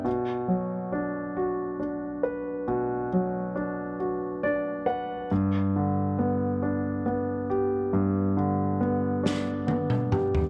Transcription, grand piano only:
\new Staff \with { instrumentName = "Grand piano" } { \time 6/8 \key b \minor \tempo 4. = 46 b,8 fis8 d'8 fis'8 d'8 b'8 | b,8 fis8 d'8 fis'8 <d' d''>8 <b' fis''>8 | g,8 d8 b8 d'8 b8 g'8 | g,8 d8 b8 d'8 b8 g'8 | }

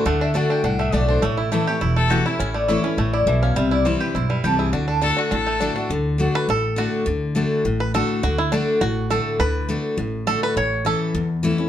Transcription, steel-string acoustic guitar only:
\new Staff \with { instrumentName = "Steel-string acoustic guitar" } { \time 4/4 \key d \major \tempo 4 = 206 << { r4 <d a d' fis'>4 r4 <d a d' fis'>4 | r4 <e a cis' e'>8 <cis' e'>8 r4 <e a cis' e'>8 <cis' e'>8 | r4 <e a cis' e'>8 <cis' e'>8 r2 | r4 <e g c' e'>8 <c' e'>8 r4 <e g c' e'>4 |
r4 <d a d' fis'>4 r4 <d a d' fis'>8 <d' fis'>8 | r4 <d a d' fis'>4 r4 <d a d' fis'>4 | r4 <d a d' fis'>4 r4 <d a d' fis'>4 | r4 <d a d' fis'>4 r4 <d a d' fis'>4 |
r4 <d a d' fis'>4 r4 <d a d' fis'>4 | r4 <e a cis' e'>4 r4 <e a cis' e'>8 <cis' e'>8 | } \\ { d2 a,2 | a,2 e,2 | a,2 a,4 b,4 | c2 g,2 |
d2 a,2 | d2 a,2 | d2 a,2 | d2 a,2 |
d2 a,2 | a,2 e,2 | } >> }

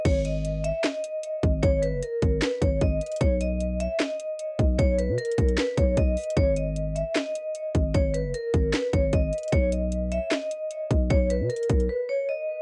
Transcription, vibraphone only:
\new Staff \with { instrumentName = "Vibraphone" } { \time 4/4 \key gis \minor \tempo 4 = 152 cis''8 dis''4 e''8 dis''2 | cis''8 b'8 ais'4 b'8 cis''8 dis''4 | cis''8 dis''4 e''8 dis''2 | cis''8 b'8 ais'4 b'8 cis''8 dis''4 |
cis''8 dis''4 e''8 dis''2 | cis''8 b'8 ais'4 b'8 cis''8 dis''4 | cis''8 dis''4 e''8 dis''2 | cis''8 b'8 ais'4 b'8 cis''8 dis''4 | }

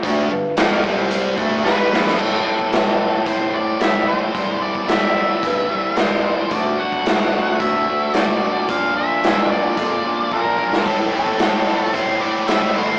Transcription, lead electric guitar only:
\new Staff \with { instrumentName = "Lead electric guitar" } { \time 4/4 \key a \dorian \tempo 4 = 111 r2. b'4 | a'8 a'4. c''8 d''8 e''8 c''8~ | c''8 d''8 e''2 c''4 | d''8 fis''4. e''4 d''4 |
f''8 e''4 d''4. bes'4 | a'8 a'4. c''8 d''8 e''8 c''8 | }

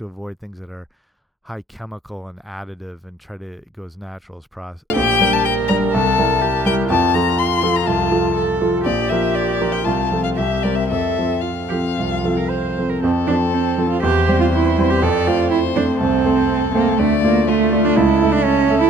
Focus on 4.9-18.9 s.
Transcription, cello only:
\new Staff \with { instrumentName = "Cello" } { \time 4/4 \key f \major \tempo 4 = 121 g'4 bes'4 a'4 g'4 | f'2. a'4 | g'2 f'4 g'4 | a'4 f'8 g'8 f'8. bes'16 c''8. bes'16 |
c'8 d'8 c'8. f'16 g'8. f'16 e'8. g'16 | a'8 f'8 e'8 d'8 c'4. bes8 | a8 bes8 a8. d'16 e'8. d'16 cis'8. e'16 | }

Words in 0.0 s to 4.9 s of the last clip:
to avoid things that are high chemical and additive and try to go as natural as,